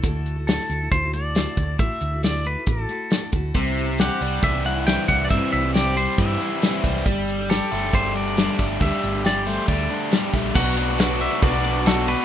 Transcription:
<<
  \new Staff \with { instrumentName = "String section" } { \time 4/4 \key d \mixolydian \tempo 4 = 137 r1 | r1 | r1 | r1 |
r1 | r1 | <b' d'' fis'' d'''>1 | }
  \new Staff \with { instrumentName = "Pedal steel guitar" } { \time 4/4 \key d \mixolydian r4 a'4 c''8 d''4. | e''4 d''8 b'8 a'4. r8 | r4 fis''4 e''8 fis''8 g''8 fis''16. d''32 | e''8 e''8 d''8 c''8 e''4. r8 |
r4 a'4 c''8 d''4. | e''4 d''8 c''8 d''4. r8 | fis''4. e''8 d''4 a'8 b'8 | }
  \new Staff \with { instrumentName = "Steel-string acoustic guitar" } { \time 4/4 \key d \mixolydian <d a e' fis' a'>8. <e' fis' a'>16 <d a e' fis' a'>8 <a e' fis' a'>16 <e' fis' a'>8 <e' fis' a'>16 <a e' fis' a'>8 <d a e' fis' a'>8 <a e' fis' a'>8 | <d a e' fis' a'>8. <e' fis' a'>16 <d a e' fis' a'>8 <a e' fis' a'>16 <e' fis' a'>8 <e' fis' a'>16 <a e' fis' a'>8 <d a e' fis' a'>8 <a e' fis' a'>8 | <c e g c' e' c''>8. <g c' e' c''>16 <c e g c' e' c''>8 <g c' e' c''>8. <g c' e' c''>16 <g c' e' c''>16 <g c' e' c''>16 <c e g c' e' c''>8 <g c' c''>8 | <c e g c' e' c''>8. <g c' e' c''>16 <c e g c' e' c''>8 <g c' e' c''>8. <g c' e' c''>16 <g c' c''>16 <g c' e' c''>16 <c e g c' e' c''>8 <g c' e' c''>8 |
<g d' g' a'>8. <d' g' a'>16 <g d' g' a'>8 <g d' g' a'>16 <d' g' a'>8 <d' g' a'>16 <g d' g' a'>8 <g d' g' a'>8 <g d' g' a'>8 | <g d' g' a'>8. <d' g' a'>16 <g d' g' a'>8 <g d' g' a'>8. <d' g' a'>16 <g d' a'>8 <g d' g' a'>8 <g d' g' a'>8 | <b, fis b d' fis' b'>8 <b d' b'>16 <b d' fis' b'>16 <b, fis b d' fis' b'>16 <b d' fis' b'>8 <b d' fis' b'>8 <b d' fis' b'>16 <b d' fis' b'>16 <b d' fis' b'>16 <b, fis b d' fis' b'>8 <b d' b'>8 | }
  \new Staff \with { instrumentName = "Overdriven electric guitar" } { \time 4/4 \key d \mixolydian r1 | r1 | c4 g'8 g8 e8 e'8 e8 g8 | c4 g'8 g8 e8 e'8 e8 g8 |
g4 g'8 a8 g8 d'8 g8 a8 | g4 g'8 a8 g8 d'8 g8 a8 | <b, fis b d' fis'>8 <b d' fis'>8 <fis b d' fis'>8 <b d' fis'>8 <b, fis b d' fis'>4 <fis b d' fis'>8 <b d' fis'>8 | }
  \new Staff \with { instrumentName = "Fingered electric bass" } { \clef bass \time 4/4 \key d \mixolydian d,4. d,8 d,4. d,8 | a,,16 r16 d,4. a,,8 r4 d,8 | c,4. c,8 c,4. c,8 | g,16 r16 c,4. g,8 r4 c,8 |
g,,4. g,,8 g,,4. g,,8 | d,16 r16 g,,4. d,8 r4 bes,,8 | b,,2 b,,2 | }
  \new DrumStaff \with { instrumentName = "Drums" } \drummode { \time 4/4 <hh bd>8 hh8 <hh sn>16 sn16 hh8 <hh bd>8 hh8 <hh sn>8 <hh bd>8 | <hh bd>8 hh8 <hh sn>16 sn16 hh8 <hh bd>8 hh8 <hh sn>8 <hh bd>8 | <hh bd>8 hh8 <hh sn>8 hh8 <hh bd>8 hh8 <hh sn>8 <hh bd>8 | <hh bd>8 hh8 <hh sn>16 sn16 hh8 <hh bd>8 hh8 <hh sn>8 <hh bd>16 sn16 |
<hh bd>8 hh8 <hh sn>8 hh8 <hh bd>8 hh8 <hh sn>8 <hh bd>8 | <hh bd>8 hh8 <hh sn>8 hh8 <hh bd>8 hh8 <hh sn>8 <hh bd>8 | <cymc bd>8 cymr8 <cymr sn>8 cymr8 <bd cymr>8 cymr8 <cymr sn>8 cymr8 | }
>>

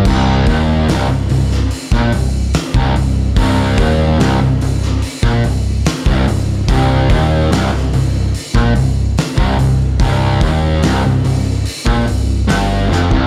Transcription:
<<
  \new Staff \with { instrumentName = "Distorted electric guitar" } { \clef bass \time 4/4 \key c \minor \tempo 4 = 72 c,8 ees,8 c,16 c,16 c,8 r16 bes,16 c,8 r16 c,16 c,8 | c,8 ees,8 c,16 c,16 c,8 r16 bes,16 c,8 r16 c,16 c,8 | c,8 ees,8 c,16 c,16 c,8 r16 bes,16 c,8 r16 c,16 c,8 | c,8 ees,8 c,16 c,16 c,8 r16 bes,16 c,8 g,8 f,16 c,16 | }
  \new Staff \with { instrumentName = "Picked electric bass" } { \clef bass \time 4/4 \key c \minor c,,8 ees,,8 c,,16 c,,16 c,,8 r16 bes,,16 c,,8 r16 c,,16 c,,8 | c,,8 ees,,8 c,,16 c,,16 c,,8 r16 bes,,16 c,,8 r16 c,,16 c,,8 | c,,8 ees,,8 c,,16 c,,16 c,,8 r16 bes,,16 c,,8 r16 c,,16 c,,8 | c,,8 ees,,8 c,,16 c,,16 c,,8 r16 bes,,16 c,,8 g,,8 f,,16 c,,16 | }
  \new DrumStaff \with { instrumentName = "Drums" } \drummode { \time 4/4 <cymc bd>8 <hho bd>8 <hho sn>8 hho16 sn16 hho16 <bd sn>16 hho8 <hho sn>16 bd16 hho8 | <hho bd>8 <hho bd>8 <hho sn>8 hho16 sn16 hho16 <bd sn>16 hho8 <hho sn>16 bd16 hho8 | <hho bd>8 <hho bd>8 <hho sn>8 hho8 hho16 <bd sn>16 hho8 <hho sn>16 bd16 hho8 | <hho bd>8 <hho bd>8 <hho sn>8 hho8 hho16 bd16 hho8 <hho sn>8 sn16 bd16 | }
>>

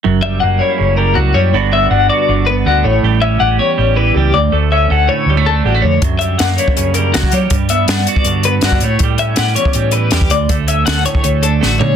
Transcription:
<<
  \new Staff \with { instrumentName = "Clean electric guitar" } { \time 4/4 \key d \major \tempo 4 = 161 r8 e''8 fis''8 cis''4 ais'8 fis'8 cis''8 | r8 e''8 fis''8 d''4 b'8 fis'8 cis''8 | r8 e''8 fis''8 cis''4 b'8 g'8 d''8 | r8 e''8 fis''8 cis''4 a'8 fis'8 cis''8 |
r8 e''8 fis''8 cis''4 ais'8 fis'8 cis''8 | r8 e''8 fis''8 d''4 b'8 fis'8 cis''8 | r8 e''8 fis''8 cis''4 b'8 g'8 d''8 | r8 e''8 fis''8 cis''4 a'8 fis'8 cis''8 | }
  \new Staff \with { instrumentName = "Clean electric guitar" } { \clef bass \time 4/4 \key d \major << { r8 g8 ais8 e'4 g4 g8 | <d b d' fis'>8 b8 d'8 fis'4 b4 r8 | g8 cis'8 g'4 g4 g8 r8 | a8 cis'8 a'4 g16 a8. g16 a16 r8 |
r8 g8 ais8 e'4 g4 g8~ | g8 b8 d'8 fis'4 b4 r8 | g8 cis'8 g'4 g4 g8 r8 | a8 cis'8 a'4 a4 a8 r8 | } \\ { fis,2 cis4 fis4 | g,2 d4 d8 a,8~ | a,4. e,4 e4 d,8~ | d,4. a,4 d4 d,8 |
fis,2 cis4 fis4 | g,2 d4 d8 a,8~ | a,4. e,4 e4 d,8~ | d,4. a,4 d4 d,8 | } >> }
  \new Staff \with { instrumentName = "Fingered electric bass" } { \clef bass \time 4/4 \key d \major fis,,4 fis,,8 r8 fis,,4 cis,8 fis,8 | g,,4 g,,8 r8 g,,4 d,8 a,,8 | a,,4 a,,8 r8 a,,4 cis,8 d,8 | d,4 d,8 r8 d,4 a,,8 f,8 |
fis,4 fis,8 r8 fis,4 cis,8 fis8 | g,4 g,8 r8 g,4 g,8 a,8 | a,4 a,8 r8 a,4 e,8 d,8 | d,4 d,8 r8 d,4 a,,8 d8 | }
  \new DrumStaff \with { instrumentName = "Drums" } \drummode { \time 4/4 r4 r4 r4 r4 | r4 r4 r4 r4 | r4 r4 r4 r4 | r4 r4 r4 r4 |
<hh bd>8 hh8 <hh sn>8 hh16 bd16 hh8 hh8 <hh sn>16 bd16 hh8 | <hh bd>8 hh8 <hh sn>16 sn16 hh16 bd16 hh8 hh8 <hh sn>16 bd16 hh8 | <hh bd>8 hh8 <hh sn>8 hh16 bd16 hh8 hh8 <hh sn>16 bd16 hh8 | <hh bd>8 hh8 <hh sn>8 hh16 bd16 hh8 hh8 sn8 tomfh8 | }
>>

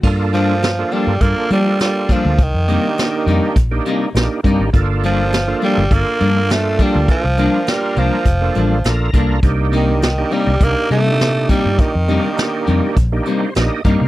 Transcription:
<<
  \new Staff \with { instrumentName = "Tonewheel organ" } { \time 4/4 \key g \minor \tempo 4 = 102 << { r1 | r1 | r1 | r2. bes''4 |
r1 | r2 r8 c''8 ees''8 f''8 | } \\ { <bes d' f' a'>4 r16 <bes d' f' a'>8. <bes d' f' a'>8. <bes d' f' a'>4~ <bes d' f' a'>16 | r8 <bes d' ees' g'>4. r16 <bes d' ees' g'>8. <bes d' ees' g'>8 <bes d' ees' g'>8 | <bes d' f' a'>4 r16 <bes d' f' a'>8. <bes d' f' a'>8. <bes d' f' a'>4~ <bes d' f' a'>16~ | <bes d' f' a'>16 r16 <bes d' f' bes'>4. r16 <bes d' f' a'>8. <bes d' f' a'>8 <bes d' f' a'>8 |
<bes d' ees' g'>4 r16 <bes d' ees' g'>8. <bes d' ees' g'>8. <bes, d' ees' g'>4~ <bes, d' ees' g'>16~ | <bes, d' ees' g'>16 r16 <bes d' ees' g'>4. r16 <bes d' ees' g'>8. <bes d' ees' g'>8 <bes d' ees' g'>8 | } >> }
  \new Staff \with { instrumentName = "Clean electric guitar" } { \clef bass \time 4/4 \key g \minor r8 <g, f bes d'>8 r8 <g, f bes d'>8 r8 <g, f bes d'>8 r8 <g, f bes d'>8 | r8 <c g bes ees'>8 r8 <c g bes ees'>8 r8 <c g bes ees'>8 r8 <c g bes ees'>8 | r8 <g, f bes d'>8 r8 <g, f bes d'>8 r8 <g, f bes d'>8 r8 <g, f bes d'>8 | r8 <g, f bes d'>8 r8 <g, f bes d'>8 r8 <g, f bes d'>8 r8 <g, f bes d'>8 |
r8 <c g bes ees'>8 r8 <c g bes ees'>8 r8 <c g bes ees'>8 r8 <c g bes ees'>8 | r8 <c g bes ees'>8 r8 <c g bes ees'>8 r8 <c g bes ees'>8 r8 <c g bes ees'>8 | }
  \new Staff \with { instrumentName = "Tenor saxophone" } { \clef bass \time 4/4 \key g \minor r8 f4 g8 bes8 g8 g8 f8 | ees2 r2 | r8 f4 g8 bes4 a8 g8 | f4 g8 f4. r4 |
r8 ees8 ees8 g8 bes8 a4 g8 | ees2 r2 | }
  \new Staff \with { instrumentName = "Fingered electric bass" } { \clef bass \time 4/4 \key g \minor g,4.~ g,16 g,16 g,16 r16 g4~ g16 d,16 | c,16 f,8 r8. f,16 r16 bes,,8 r8 bes,,16 r16 g,16 aes,,16 | g,,4.~ g,,16 g,,16 g,,16 r16 g,4~ g,16 d,16 | r16 c,8 r8. c,16 r16 f,,8 a,,8 bes,,8 c,8 |
c,4.~ c,16 c,16 c,16 r16 c4~ c16 g,16 | r16 f,8 r8. f,16 r16 bes,,8 r8 bes,,16 r16 g,16 c16 | }
  \new DrumStaff \with { instrumentName = "Drums" } \drummode { \time 4/4 <cymc bd>8 hh8 <hh sn>8 hh8 <hh bd>8 hh8 <hh sn>8 <hh bd>8 | <hh bd>8 hh8 <hh sn>8 hh8 <hh bd>8 hh8 <hh sn>8 <hh bd>8 | <hh bd>8 hh8 <hh sn>8 hh8 <hh bd>8 hh8 <hh sn>8 <hh bd>8 | <hh bd>8 hh8 <hh sn>8 hh8 <hh bd>8 hh8 <hh sn>8 <hh bd>8 |
<hh bd>8 hh8 <hh sn>8 hh8 <hh bd>8 hh8 <hh sn>8 <hh bd>8 | <hh bd>8 hh8 <hh sn>8 hh8 <hh bd>8 hh8 <hh sn>8 <hh bd>8 | }
>>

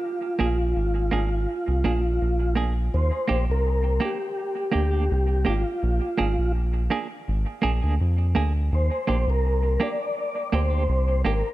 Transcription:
<<
  \new Staff \with { instrumentName = "Tonewheel organ" } { \time 4/4 \key ees \major \tempo 4 = 83 f'2.~ f'8 r8 | c''8. bes'8. g'4. g'8 f'8~ | f'4 r2. | c''8. bes'8. d''4 c''4 bes'8 | }
  \new Staff \with { instrumentName = "Clean electric guitar" } { \time 4/4 \key ees \major r8 <bes d' aes'>16 r8. <bes d' aes'>16 r8. <bes d' aes'>16 r8. <bes d' aes'>16 r16 | r8 <bes d' g'>16 r8. <bes d' g'>16 r8. <bes d' g'>16 <bes d' g'>16 r8 <bes d' g'>16 r16 | r8 <bes d' aes'>16 r8. <bes d' aes'>16 r8. <bes d' aes'>16 <bes d' aes'>16 r8 <bes d' aes'>16 r16 | r8 <bes d' g'>16 r8. <bes d' g'>16 r8. <bes d' g'>16 <bes d' g'>16 r8 <bes d' g'>16 r16 | }
  \new Staff \with { instrumentName = "Analog synth bass" } { \clef bass \time 4/4 \key ees \major r8 bes,,8 aes,,8 aes,,8 r16 c,16 bes,,8 bes,,4 | ees,16 r16 bes,,16 c,8. r4 d,8 c,8 aes,,16 r16 | bes,,16 r16 aes,,16 bes,,8. r8 aes,,16 r16 bes,,16 d,16 f,8 d,8 | ees,16 r16 bes,,16 c,8. r4 d,8 c,8 aes,,16 r16 | }
>>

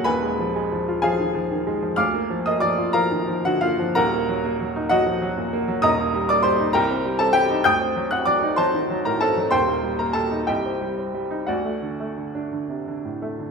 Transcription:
<<
  \new Staff \with { instrumentName = "Grand piano" } { \time 6/8 \key ees \minor \tempo 4. = 63 <ces'' aes'' ces'''>4. <aes' f'' aes''>4. | <f'' d''' f'''>8. <ees'' ees'''>16 <d'' d'''>8 <bes' f'' bes''>8. <ges' ges''>16 <f' f''>8 | <bes' ges'' bes''>4. <ges' ees'' ges''>4. | \key d \phrygian <ees'' bes'' ees'''>8. <d'' d'''>16 <c'' c'''>8 <bes' g'' bes''>8. <a' a''>16 <g' g''>8 |
<g'' ees''' g'''>8. <fis'' fis'''>16 <d'' d'''>8 <c'' a'' c'''>8. <bes' bes''>16 <a' a''>8 | <c'' g'' c'''>8. <bes' bes''>16 <a' a''>8 <g' ees'' g''>4. | <fis' d'' fis''>4. r4. | }
  \new Staff \with { instrumentName = "Grand piano" } { \clef bass \time 6/8 \key ees \minor <ees,, ees,>16 aes16 f16 aes16 f16 f'16 f16 ees16 f16 ees16 aes16 f16 | d,16 bes16 f16 bes16 f16 f'16 f16 ees16 f16 d16 bes16 f16 | <ees,, ees,>16 bes16 ges16 bes16 ges16 ees'16 ges16 f16 ges16 bes,16 bes16 ges16 | \key d \phrygian <ees,, ees,>16 bes16 g16 bes16 g16 ees'16 c,16 c'16 g16 c'16 g16 ees'16 |
d,16 c'16 fis16 c'16 fis16 ees'16 fis16 ees16 fis16 a,16 c'16 fis16 | <ees,, ees,>16 bes16 g16 bes16 g16 ees'16 c,16 c'16 g16 c'16 g16 ees'16 | d,16 a16 d16 a16 d16 d'16 d16 c16 d16 a,16 a16 d16 | }
>>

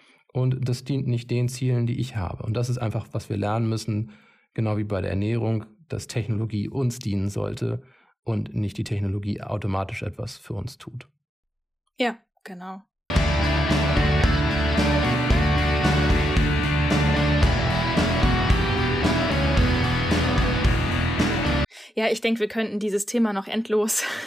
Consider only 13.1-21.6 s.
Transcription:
<<
  \new Staff \with { instrumentName = "Lead electric guitar" } { \time 4/4 \key d \major \tempo 4 = 112 <e' e''>4 <e' e''>8 <fis' fis''>8 <e' e''>4 <d' d''>8 <fis' fis''>8 | <fis' fis''>2 r4. <d' d''>8 | <e' e''>4 <e' e''>8 <fis' fis''>8 <g' g''>4 <e' e''>8 <cis' cis''>8 | <b b'>2 r4. <d' d''>8 | }
  \new Staff \with { instrumentName = "Distorted electric guitar" } { \clef bass \time 4/4 \key d \major <d a d'>8 <d a d'>8 <d a d'>8 <d a d'>8 <d a d'>8 <d a d'>8 <d a d'>8 <d a d'>8 | <d a d'>8 <d a d'>8 <d a d'>8 <d a d'>8 <d a d'>8 <d a d'>8 <d a d'>8 <d a d'>8 | <e, b, e>8 <e, b, e>8 <e, b, e>8 <e, b, e>8 <e, b, e>8 <e, b, e>8 <e, b, e>8 <e, b, e>8 | <e, b, e>8 <e, b, e>8 <e, b, e>8 <e, b, e>8 <e, b, e>8 <e, b, e>8 <e, b, e>8 <e, b, e>8 | }
  \new Staff \with { instrumentName = "Distorted electric guitar" } { \clef bass \time 4/4 \key d \major <d a d'>8 <d a d'>8 <d a d'>8 <d a d'>8 <d a d'>8 <d a d'>8 <d a d'>8 <d a d'>8 | <d a d'>8 <d a d'>8 <d a d'>8 <d a d'>8 <d a d'>8 <d a d'>8 <d a d'>8 <d a d'>8 | <e, b, e>8 <e, b, e>8 <e, b, e>8 <e, b, e>8 <e, b, e>8 <e, b, e>8 <e, b, e>8 <e, b, e>8 | <e, b, e>8 <e, b, e>8 <e, b, e>8 <e, b, e>8 <e, b, e>8 <e, b, e>8 <e, b, e>8 <e, b, e>8 | }
  \new Staff \with { instrumentName = "Fingered electric bass" } { \clef bass \time 4/4 \key d \major d,4 d,8 d,8 d,8 d,8 d,8 b,8 | d,4 d,4 d,8 d,8 d,8 d,8 | e,,4 e,,8 e,,8 e,,8 e,,8 e,,8 d,8 | e,,4 e,,4 e,,8 e,,8 e,,8 cis,8 | }
  \new DrumStaff \with { instrumentName = "Drums" } \drummode { \time 4/4 <cymc bd>8 hho8 <hho sn>8 <hho bd>8 <hho bd>8 hho8 <hho sn>8 hho8 | <hho bd>8 hho8 <hho sn>8 <hho bd>8 <hho bd>8 hho8 <hho sn>8 hho8 | <cymc bd>8 hho8 <hho sn>8 <hho bd>8 <hho bd>8 hho8 <hho sn>8 hho8 | <hho bd>8 hho8 <hho sn>8 <hho bd>8 <hho bd>8 hho8 <hho sn>8 hho8 | }
>>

